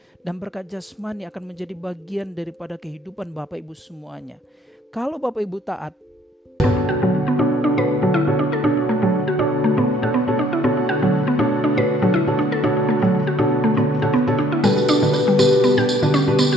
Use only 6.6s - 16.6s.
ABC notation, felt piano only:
X:1
M:4/4
L:1/16
Q:"Swing 16ths" 1/4=120
K:Bm
V:1 name="Felt piano"
[B,,DAc]3 [B,,DAc] z2 [B,,DAc]3 [B,,DAc] z [B,,DAc] z [B,,DAc] z2 | [B,,DAc]3 [B,,DAc] z2 [B,,DAc]3 [B,,DAc] z [B,,DAc] z [B,,DAc] z2 | [B,,DAc]3 [B,,DAc] z2 [B,,DAc]3 [B,,DAc] z [B,,DAc] z [B,,DAc] z2 | [B,,DAc]3 [B,,DAc] z2 [B,,DAc]3 [B,,DAc] z [B,,DAc] z [B,,DAc] z2 |
[B,,DGB]3 [B,,DGB] z2 [B,,DGB]3 [B,,DGB] z [B,,DGB] z [B,,DGB] z2 |]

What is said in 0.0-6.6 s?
dan berkat jasmani akan menjadi bagian daripada kehidupan Bapak Ibu semuanya. Kalau Bapak Ibu taat,